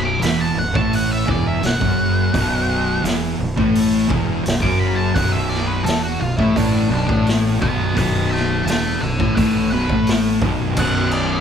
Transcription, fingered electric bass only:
0.00 0.19 B0 medium
0.22 0.55 E1 medium
0.57 0.74 B0 medium
0.75 1.25 A1 loud
1.29 1.62 E1 medium
1.63 1.80 B0 medium
1.81 2.31 F#1 loud
2.34 3.01 B0 medium
3.04 3.37 E1 medium
3.40 3.56 B0 medium
3.58 4.07 A1 loud
4.11 4.44 E1 loud
4.47 4.63 B0 medium
4.63 5.13 F#1 medium
5.16 5.83 B0 loud
5.87 6.20 E1 medium
6.22 6.38 B0 medium
6.38 6.55 A1 loud
6.56 6.89 A1 medium
6.91 7.08 B0 medium
7.09 7.58 A1 loud
7.62 7.95 B0 loud
7.97 8.63 B0 loud
8.66 8.99 E1 medium
9.03 9.19 B0 medium
9.20 9.36 A1 loud
9.38 9.70 A1 medium
9.73 9.89 B0 loud
9.90 10.38 A1 medium
10.41 10.74 B0 loud
10.77 11.38 B0 loud

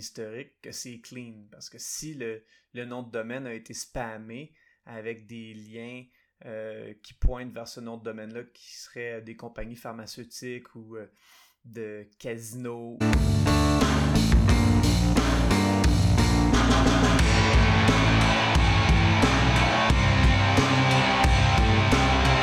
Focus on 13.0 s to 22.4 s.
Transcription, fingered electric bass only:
13.13 13.43 D2 medium
13.48 13.78 D2 medium
13.82 14.12 D2 medium
14.15 14.45 A1 medium
14.49 14.79 A#1 medium
14.83 15.13 A#1 medium
15.16 15.47 A#1 medium
15.50 15.80 G2 medium
15.84 16.14 A#1 medium
16.19 16.49 A#1 medium
16.53 16.83 A#1 medium
16.86 17.16 A#1 medium
17.19 17.40 A1 medium
17.54 17.74 A1 medium
17.88 18.29 A1 medium
18.55 18.76 A1 medium
18.89 19.09 E2 medium
19.22 19.64 B1 medium
19.90 20.31 C2 loud
20.58 20.99 C3 medium
21.24 21.45 C2 medium
21.58 21.78 A2 medium
21.91 22.33 C2 medium

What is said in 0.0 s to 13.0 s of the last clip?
historique, que c'est clean. Parce que si le, nom de domaine a été spammé avec des liens euh, qui pointent vers ce nom de domaine-là, qui seraient des compagnies pharmaceutiques ou euh, de casinos